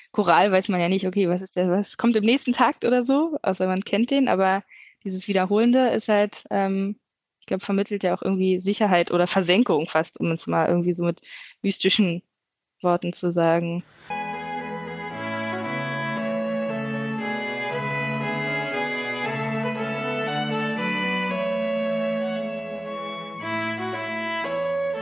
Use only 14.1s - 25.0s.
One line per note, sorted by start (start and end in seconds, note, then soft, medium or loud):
14.10 14.54 E2 soft
14.10 14.35 G#3 soft
14.10 14.35 B4 soft
14.10 14.60 G#5 medium
14.34 14.62 B3 soft
14.34 14.62 G#4 soft
14.59 15.07 E2 soft
14.59 14.89 G#3 soft
14.59 14.88 B4 soft
14.87 15.12 B3 soft
14.87 15.13 G#4 soft
15.12 15.66 A2 soft
15.12 15.67 C#4 soft
15.12 15.54 E4 soft
15.12 16.19 C#5 soft
15.52 15.64 F#4 soft
15.65 16.16 C#3 soft
15.65 15.93 B3 soft
15.65 16.18 E4 soft
15.91 16.68 A3 soft
16.16 16.69 E3 soft
16.16 16.71 C#5 soft
16.16 16.68 E5 soft
16.68 17.18 C#3 soft
16.68 17.22 A3 soft
16.68 17.20 A4 medium
16.68 16.76 E5 soft
16.94 17.02 C#5 soft
17.19 17.70 B2 soft
17.19 17.71 B3 soft
17.19 17.71 G#4 medium
17.19 17.72 D5 soft
17.70 18.23 C#3 soft
17.70 17.96 G#3 soft
17.70 18.21 B4 medium
17.70 18.75 E5 soft
17.97 18.23 A3 soft
18.21 18.71 D3 soft
18.21 18.49 B3 soft
18.21 18.72 G#4 medium
18.47 18.75 C#4 medium
18.71 19.24 B2 medium
18.71 19.26 B3 soft
18.71 19.27 G#4 medium
18.71 19.26 D5 soft
19.23 19.73 C#3 soft
19.23 19.76 A3 soft
19.23 19.63 A4 medium
19.23 19.73 E5 soft
19.64 19.68 B4 medium
19.74 20.24 C#2 medium
19.74 20.00 C#4 medium
19.74 20.29 A4 medium
19.74 20.28 E5 soft
20.00 20.25 B3 medium
20.25 20.76 D3 soft
20.25 20.78 A3 soft
20.25 20.78 D5 medium
20.25 20.52 F#5 medium
20.52 20.77 A4 medium
20.77 21.30 F#3 medium
20.77 21.05 D4 soft
20.77 21.32 B4 medium
20.77 21.32 D5 soft
21.03 21.31 B3 soft
21.29 21.84 E2 soft
21.29 22.37 A3 soft
21.29 22.88 C#5 medium
21.29 21.78 E5 soft
21.82 22.34 E3 soft
21.82 22.20 E5 soft
22.22 22.36 F#5 soft
22.34 22.86 E2 soft
22.34 23.20 G#3 soft
22.34 22.87 E5 soft
22.87 23.38 E3 soft
22.87 23.39 C#6 soft
23.39 23.82 A2 soft
23.39 23.77 E4 medium
23.80 23.95 F#4 soft
23.92 24.00 A3 soft
23.92 24.46 E4 medium
23.92 24.00 C#5 soft
24.42 24.85 E2 soft
24.42 24.95 C#5 medium
24.94 25.01 A3 soft
24.94 25.01 A4 medium
24.94 25.01 C#5 soft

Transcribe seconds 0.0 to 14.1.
Choral weiß man ja nicht, okay, was ist der, was kommt im nächsten Takt oder so, außer man kennt den, aber dieses Wiederholende ist halt, ähm, ich glaube, vermittelt ja auch irgendwie Sicherheit oder Versenkung fast, um es mal irgendwie so mit mystischen Worten zu sagen.